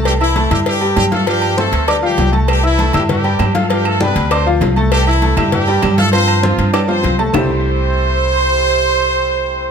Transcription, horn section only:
\new Staff \with { instrumentName = "Horn section" } { \time 4/4 \key c \major \tempo 4 = 198 << { g'8 e'4 g'8 g'4 g'8 a'8 | g'4 a'4 g'8 g'4 r8 | g'8 e'4 g'8 g'4. a'16. a'32 | g'8 a'8 b'4 c''8 r4. |
g'8 e'4 g'8 g'4. a'8 | c''4 f'4 g'8 c''4 r8 | c''1~ | c''1 | } \\ { g8 e4 g8 g4 g8 a8 | g4 a4 g8 g4 r8 | g8 e4 g8 g4. a8 | g8 a8 b4 c'8 r4. |
g8 e4 g8 g4. a8 | c'4 f4 g8 c'4 r8 | r1 | r1 | } >> }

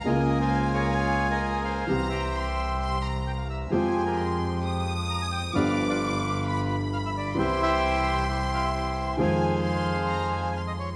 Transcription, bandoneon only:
\new Staff \with { instrumentName = "Bandoneon" } { \time 4/4 \key f \minor \tempo 4 = 132 << { ees''8. c''8. des''4~ des''16 ees''8. f''8~ | f''8 e''2 r8 g''16 f''16 e''8 | c''8. bes'8. r4. bes''16 aes''16 g''8 | f''8. d''8. r4. f''16 e''16 d''8 |
c''8 e''4. c''8 f''16 e''16 c''4 | f''2. f''16 ees''16 des''8 | } \\ { <aes' bes'>8. <f' aes'>8. <f' aes'>4~ <f' aes'>16 <aes' bes'>8. c''8~ | c''8 <g' c''>2 r4. | <g' aes'>8. g'2 r4 r16 | <b' d''>8. <f' b'>2 r4 r16 |
<e' g'>8 <g' c''>4. <e' g'>4 <e' g'>4 | <aes' c''>2. r4 | } >> }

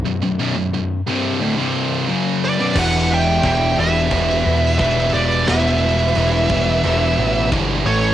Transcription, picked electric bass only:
\new Staff \with { instrumentName = "Picked electric bass" } { \clef bass \time 4/4 \key e \dorian \tempo 4 = 88 r1 | e,,4 e,,8 e,,8 e,,8 e,8 e,,8 e,,8 | e,,4 e,,8 e,,8 e,,8 a,,8 g,,8 a,,8 | }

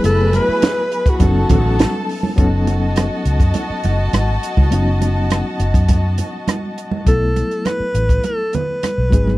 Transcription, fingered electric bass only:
\new Staff \with { instrumentName = "Fingered electric bass" } { \clef bass \time 4/4 \key b \mixolydian \tempo 4 = 102 fis,,8. r4 r16 fis,,8 a,,8. r8. | fis,,4~ fis,,16 r16 cis,16 fis,16 r8 fis,,8 gis,,8 r16 cis,16 | fis,,4~ fis,,16 r16 fis,,16 fis,4 r4 r16 | b,,8. r8. a,,8 r4 r16 b,,16 gis,,8 | }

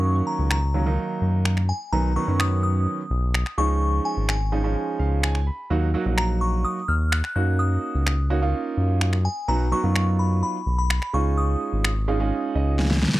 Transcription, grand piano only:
\new Staff \with { instrumentName = "Grand piano" } { \time 4/4 \key des \mixolydian \tempo 4 = 127 << { r1 | r1 | r2 r8 f''8 aes''8 ces'''8 | r1 |
r1 | r1 | r2 r8 ees''8 aes''4 | } \\ { <ees ges bes des'>4 r8 <ees ges bes des'>16 <ees ges bes ees'>4. r8. | <dis fis b dis'>8 <dis fis b dis'>16 <dis fis b des'>4. r4 r16 <f aes des' ees'>8~ | <f aes des' ees'>4 r8 <f aes des' ees'>16 <f aes des' ees'>4. r8. | <ges bes ees' ges'>8 <ges bes ees' ges'>16 <ges bes ees' ges'>4. r4 r16 <bes des' ees' ges'>8~ |
<bes des' ees' ges'>4 r8 <bes des' ees' ges'>16 <bes des' ees' f'>4. r8. | <fis b dis' fis'>8 <fis b dis' fis'>16 <fis b dis' f'>4. r4 r16 <aes des' ees' f'>8~ | <aes des' ees' f'>4 r8 <aes des' ees' f'>16 <aes des' ees' f'>4. r8. | } >> }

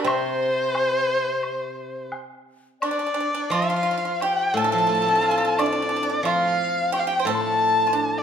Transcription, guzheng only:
\new Staff \with { instrumentName = "Guzheng" } { \clef bass \time 4/4 \tempo 4 = 88 c2. r4 | r4 f4. a,16 f16 a16 c'16 f'8~ | f'4 f4. a,4. | }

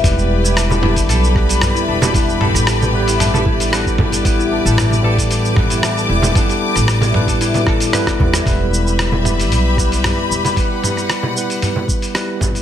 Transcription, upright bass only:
\new Staff \with { instrumentName = "Upright bass" } { \clef bass \time 4/4 \key e \minor \tempo 4 = 114 e,,2 b,,4~ b,,16 r16 e,,8~ | e,,8. a,,2.~ a,,16~ | a,,8. a,,2~ a,,8. e,,16 r16 | r8. a,,2~ a,,16 r8 e,16 r16 |
e,,2 b,,4~ b,,16 r16 e,,16 r16 | r1 | }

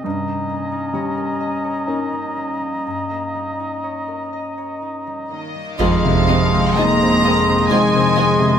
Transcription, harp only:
\new Staff \with { instrumentName = "Harp" } { \time 3/4 \key f \phrygian \tempo 4 = 62 <g, ees' ees''>16 g16 bes16 ees'16 des''16 bes'16 ees''16 des''16 ees'16 g16 bes16 g16 | g,16 bes16 g16 ees'16 des''16 bes'16 ees''16 des''16 ees'16 g16 bes16 g16 | f,16 c16 aes16 c16 ees'16 c16 aes16 c16 ees'16 c16 aes16 c16 | }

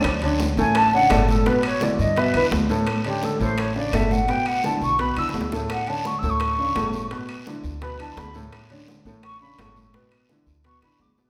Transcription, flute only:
\new Staff \with { instrumentName = "Flute" } { \time 4/4 \key g \lydian \tempo 4 = 170 r4. gis''8 a''8 fis''8 d''8 a'8 | b'8 cis''8 d''8 ees''8 e''8 b'8 r4 | r8 g'8 a'8 c''8 cis''8 d''8 e''8 fis''8 | g''8 fis''8 a''8 cis'''8 b''8 e'''8 r4 |
fis''8 a''8 \tuplet 3/2 { cis'''8 e'''8 cis'''8~ } cis'''2 | r2 b''8 a''8 b''8 r8 | r2 cis'''8 b''8 cis'''8 r8 | r2 cis'''8 b''8 d'''8 r8 | }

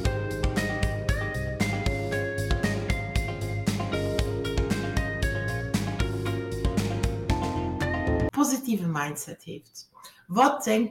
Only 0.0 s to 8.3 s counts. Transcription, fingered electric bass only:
\new Staff \with { instrumentName = "Fingered electric bass" } { \clef bass \time 4/4 \key des \lydian \tempo 4 = 116 aes,,8 aes,,8 aes,,8 aes,,8 aes,,8 c,8 aes,,8 aes,,8~ | aes,,8 aes,,8 aes,,8 aes,,8 aes,,8 aes,,8 aes,,8 g,,8 | aes,,8 aes,,8 aes,,8 aes,,8 aes,,8 bes,,8 aes,,8 aes,,8~ | aes,,8 aes,,8 aes,,8 aes,,8 f,,8 f,,8 f,,8 a,,8 | }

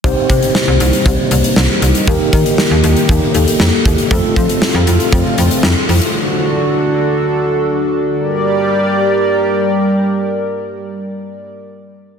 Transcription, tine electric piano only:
\new Staff \with { instrumentName = "Tine electric piano" } { \time 4/4 \key g \minor \tempo 4 = 118 <c' ees' g' c''>1 | <bes ees' g' bes'>2~ <bes ees' g' bes'>8 <bes ees' g' a'>4. | <a c' f' a'>1 | r1 |
r1 | r1 | }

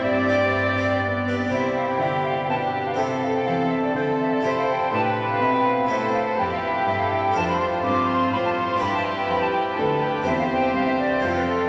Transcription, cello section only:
\new Staff \with { instrumentName = "Cello section" } { \clef bass \time 3/4 \key c \major \tempo 4 = 123 g,2~ g,8 r8 | c4 d4 b,4 | c4 e4 d4 | c4 a,4 b,4 |
a,4 f,4 g,4 | f,4 g,4 a,4 | g,4 f,4 d,4 | e,4 c,4 f,4 | }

